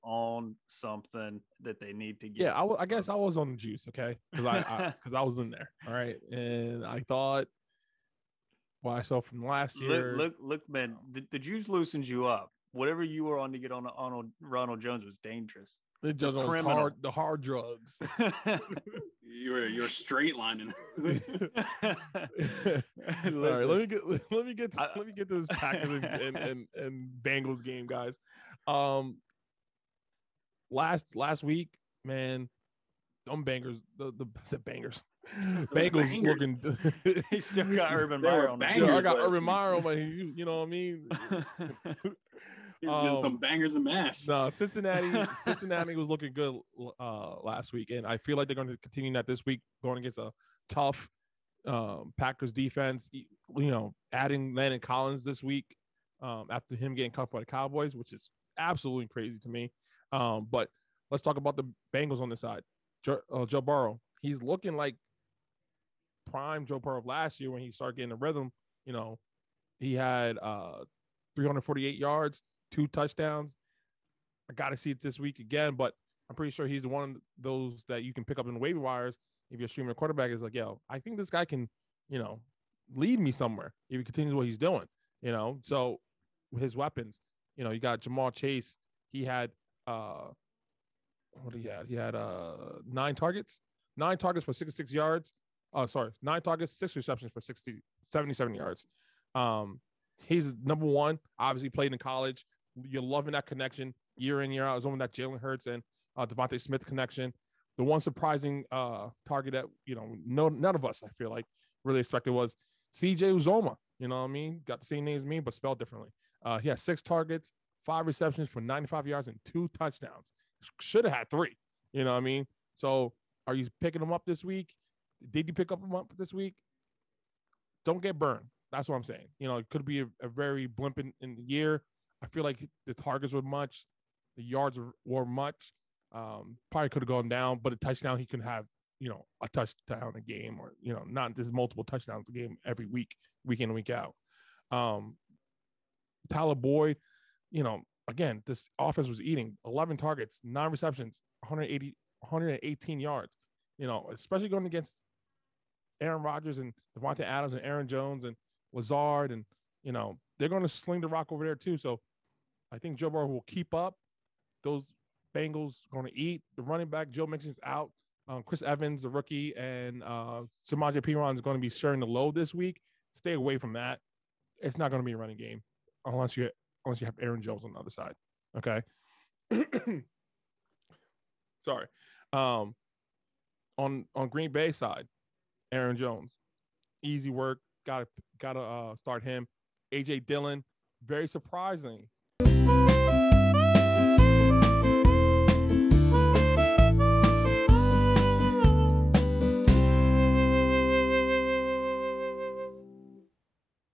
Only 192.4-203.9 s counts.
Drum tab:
CC |--------|--------|--------|--------|
HH |xxxxxxxx|xxxxxxxx|xxxxxxxx|xxxxxxxx|
SD |--o---o-|--o---o-|--o---o-|--o---o-|
BD |o---o---|o---o---|o---o---|o---o---|

CC |x-------|--------|
HH |--------|--------|
SD |o-------|--------|
BD |o-------|--------|